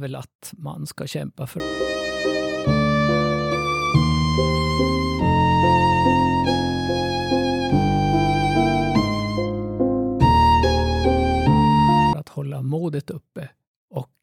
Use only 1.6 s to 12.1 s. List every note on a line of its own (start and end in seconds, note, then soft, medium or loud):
1.60 2.69 C2 medium
1.60 2.24 D#4 medium
1.60 1.80 G4 medium
1.60 1.80 C5 medium
1.60 2.66 D#5 medium
1.80 2.20 G4 soft
1.80 2.20 C5 medium
2.24 2.63 D#4 medium
2.24 2.63 G4 medium
2.24 2.63 C5 medium
2.66 3.08 D2 medium
2.66 3.53 D5 loud
3.08 3.47 F4 medium
3.08 3.47 B4 medium
3.51 3.90 F4 medium
3.51 3.90 B4 medium
3.51 3.96 D6 medium
3.94 4.35 D#2 medium
3.94 5.20 C6 medium
4.38 4.75 G4 soft
4.38 4.75 C5 medium
4.78 5.16 C4 soft
4.78 5.16 G4 medium
4.78 5.16 C5 medium
5.20 5.60 F1 medium
5.20 5.61 F2 medium
5.20 6.44 A#5 loud
5.63 6.00 F4 medium
5.63 6.01 C5 medium
6.05 6.42 C4 medium
6.05 6.43 F4 soft
6.05 6.43 C5 medium
6.46 6.84 C4 medium
6.46 6.84 F4 medium
6.46 6.85 C5 medium
6.46 7.69 G#5 medium
6.89 7.26 F4 soft
6.89 7.27 C5 medium
7.31 7.68 C4 soft
7.31 7.68 F4 soft
7.31 7.68 C5 medium
7.72 8.11 G1 medium
7.72 8.12 G2 medium
7.72 8.97 G5 loud
8.13 8.50 E4 medium
8.13 8.50 E5 medium
8.55 8.92 A#3 medium
8.55 8.92 E4 medium
8.55 8.92 E5 medium
8.95 9.35 G#2 medium
8.95 9.36 C6 medium
9.37 9.74 F4 soft
9.37 9.74 C5 medium
9.80 10.17 C4 medium
9.80 10.17 F4 medium
9.80 10.17 C5 medium
10.20 10.61 D#1 medium
10.20 10.61 D#2 medium
10.20 10.64 A#5 loud
10.63 11.00 G4 medium
10.63 11.00 C5 medium
10.63 11.06 G#5 medium
11.04 11.42 C4 medium
11.04 11.42 G4 medium
11.04 11.42 C5 medium
11.04 11.47 G5 medium
11.46 11.87 D2 medium
11.46 12.13 A#5 loud
11.88 12.13 F4 soft
11.88 12.13 F5 medium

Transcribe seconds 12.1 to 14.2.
att hålla modet uppe och